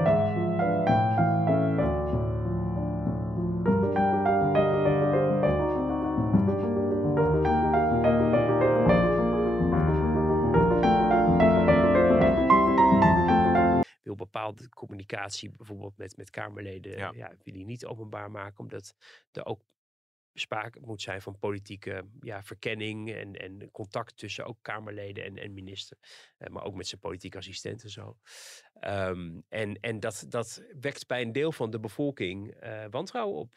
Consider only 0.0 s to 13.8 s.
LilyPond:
\new Staff \with { instrumentName = "Grand piano" } { \time 6/8 \key d \minor \tempo 4. = 70 << { e''4 eis''8 g''8 f''8 e''8 | d''2~ d''8 r8 | \key g \minor bes'8 g''8 f''8 ees''8 d''8 c''8 | d''2. |
bes'8 g''8 f''8 ees''8 d''8 c''8 | d''2. | \key bes \lydian bes'8 g''8 f''8 e''8 d''8 c''8 | e''8 c'''8 bes''8 a''8 g''8 f''8 | } \\ { gis,8 eis8 <d' b'>8 a,8 e8 <cis' a'>8 | d,8 a,8 f8 d'8 a,8 f8 | g,16 <d' g'>16 g16 <d' g'>16 <d' g'>16 d16 g16 <d' g'>16 d16 <d' g'>16 <d' g'>16 g16 | d,16 <ees' fis'>16 c'16 <ees' fis'>16 <ees' fis'>16 a,16 g,16 <d' g'>16 bes16 <d' g'>16 <d' g'>16 d16 |
ees,16 <ees' g'>16 bes16 <ees' g'>16 <ees' g'>16 bes,16 bes16 <ees' g'>16 bes,16 <ees' g'>16 <ees' g'>16 bes16 | bes,,16 <f' aes'>16 bes16 <f' aes'>16 <f' aes'>16 f,16 ees,16 <ees' g'>16 bes16 <ees' g'>16 <ees' g'>16 bes,16 | bes,,16 <d' f'>16 a16 <d' f'>16 <d' f'>16 f,16 a16 <d' f'>16 f,16 <d' f'>16 <d' f'>16 a16 | c,16 <c' e'>16 g16 <c' e'>16 <c' e'>16 g,16 f,16 <c' f'>16 a16 <c' f'>16 <c' f'>16 c16 | } >> }